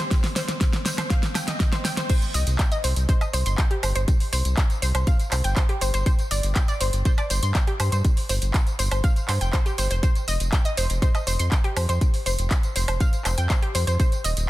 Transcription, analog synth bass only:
2.34 C2
2.47 C2
2.84 C2
2.96 C2
3.33 C2
3.46 G1
3.83 G1
3.95 G1
4.33 C2
4.45 C2
4.82 C2
4.95 C2
5.32 C2
5.44 G1
5.81 G1
5.94 G1
6.31 G1
6.43 G1
6.81 G1
6.93 G1
7.30 G1
7.43 G2
7.80 G2
7.92 G2
8.29 G1
8.42 G1
8.79 G1
8.91 G1
9.29 G2
9.41 F1
9.78 G1
9.91 F1
10.28 F1
10.40 F1
10.77 F1
10.90 F1
11.27 F1
11.39 F2
11.77 F2
11.89 F2
12.26 F1
12.38 F1
12.76 F1
12.88 F1
13.25 F1
13.38 F2
13.75 F2
13.87 F2
14.24 D#1
14.37 D#1

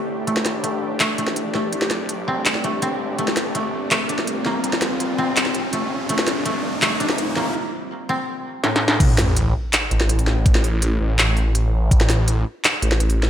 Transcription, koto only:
Already playing: A3 C4
0.27 A3
0.64 A3
1.00 A3
1.18 A3
1.55 A3
2.28 C4
2.64 A3
2.82 C4
3.19 A3
3.55 A3
3.91 A3
4.09 D4
4.46 A#3
5.18 C4
5.73 A3
6.10 A3
6.46 A3
6.82 A3
7.00 D4
7.36 A#3
8.09 C4
8.64 A2

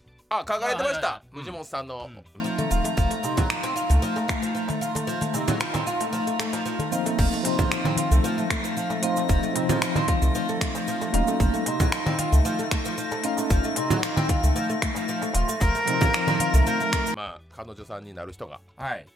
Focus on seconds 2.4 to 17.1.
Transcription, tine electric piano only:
Already playing: F3 C4 D#4
3.26 D#4
5.37 D#4
6.91 F3 A#3 C4 D#4
7.43 F3 C4 D#4
9.02 F3 C4 D#4
9.53 F3 C4 D#4
11.12 F#3 A#3 C#4 D#4
11.68 D#4
13.24 C#4 D#4
13.79 D#4
15.86 F3 C4 D#4

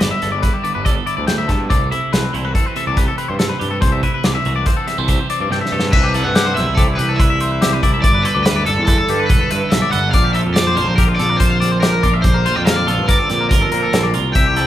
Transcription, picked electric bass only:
0.02 G1
0.23 G1
0.76 G1
1.18 D2
1.28 D2
1.50 G2
1.71 C2
2.14 C2
2.35 C2
2.87 C2
3.30 G2
3.40 G2
3.61 G2
3.82 C2
4.25 C2
4.46 C2
4.98 C2
5.40 G2
5.51 G2
5.72 G2
5.93 C2
6.25 G2
6.57 C2
6.68 C2
6.99 C2
7.83 C2
8.04 G1
8.35 D2
8.67 G1
8.78 E2
9.09 G2
9.30 E1
9.52 G2
9.73 B1
9.94 G1
10.14 A#1
10.46 F2
10.78 A#1
10.88 A#1
11.20 A#1
12.04 A#1
12.25 A#1
12.56 F2
12.88 A#1
12.99 G2
13.31 A#2
13.51 G1
13.73 A#2
13.94 A#1
14.16 C2
14.36 C2

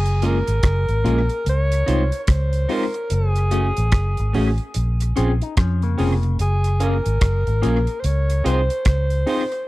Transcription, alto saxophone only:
Already playing: G#4
0.25 A#4
1.49 C#5
2.24 C#5
2.31 C5
2.73 A#4
3.14 G#4
6.41 G#4
6.83 A#4
8.00 C5
8.06 C#5
8.47 C5
8.88 C5

